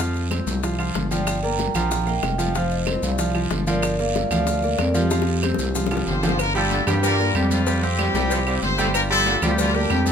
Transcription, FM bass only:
0.00 0.41 F2 medium
0.47 0.92 C2 medium
0.95 1.69 G1 medium
1.75 2.20 A#1 loud
2.23 2.97 F1 medium
3.03 3.48 C2 loud
3.51 4.25 G1 medium
4.31 4.76 D2 medium
4.79 5.54 F2 medium
5.59 6.04 C2 medium
6.07 6.82 G1 loud
6.87 7.32 G2 loud
7.35 8.09 F2 medium
8.14 8.59 C2 medium
8.63 9.37 G1 medium
9.42 9.87 D2 loud
9.90 10.12 F2 medium

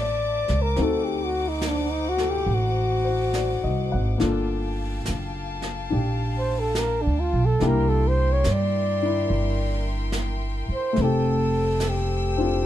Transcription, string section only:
0.00 0.74 C5 medium
0.00 0.74 E5 medium
0.00 0.74 A5 medium
0.00 4.17 D6 medium
0.78 4.18 D#4 medium
0.78 4.18 C5 medium
0.78 4.17 F#5 medium
4.17 7.56 F5 medium
4.17 12.65 G5 medium
4.17 7.56 A5 medium
7.58 10.93 A#4 medium
7.58 10.93 E5 medium
7.58 10.93 C6 medium
10.96 12.65 A4 medium
10.96 12.65 C5 medium
10.96 12.65 E6 medium

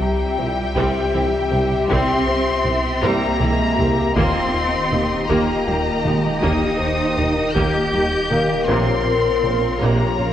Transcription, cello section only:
0.00 1.85 G3 medium
1.89 3.02 C4 loud
3.03 4.16 A#3 loud
4.16 5.27 C4 loud
5.28 6.39 A#3 medium
6.42 7.55 D#4 loud
7.54 8.65 G4 loud
8.67 9.79 C4 loud
9.81 10.33 A#3 medium

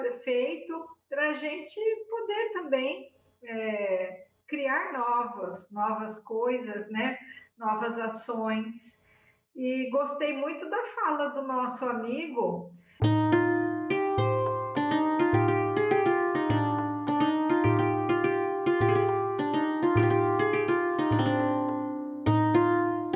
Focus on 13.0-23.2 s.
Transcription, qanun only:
13.04 14.48 D#4 medium
13.32 14.67 F4 medium
13.90 15.16 G4 medium
14.18 15.24 C5 medium
14.77 14.97 D4 medium
14.91 16.34 D#4 medium
15.19 16.05 F4 medium
15.34 15.48 G4 medium
15.48 15.83 G4 medium
15.77 15.97 G#4 medium
15.91 17.17 G4 medium
16.06 17.40 F4 medium
16.35 16.56 D#4 medium
16.50 17.08 D4 medium
17.08 17.26 D4 medium
17.20 18.65 D#4 medium
17.50 18.09 F4 medium
17.64 17.78 G4 medium
17.79 18.24 G4 medium
18.09 18.66 F4 medium
18.24 18.81 G4 medium
18.66 19.82 F4 medium
18.81 18.95 G4 medium
18.89 19.01 G#4 medium
18.95 19.97 G4 medium
19.39 19.60 D4 medium
19.54 20.98 D#4 medium
19.83 19.99 F4 medium
19.97 20.68 F4 medium
19.97 20.02 G4 medium
20.03 20.10 G4 medium
20.10 20.45 G4 medium
20.39 20.59 G#4 medium
20.53 21.79 G4 medium
20.68 22.03 F4 medium
20.99 21.18 D#4 medium
21.12 21.25 D4 medium
21.19 22.79 C4 medium
21.26 22.32 D4 medium
22.26 23.16 D#4 medium
22.54 23.16 F4 medium

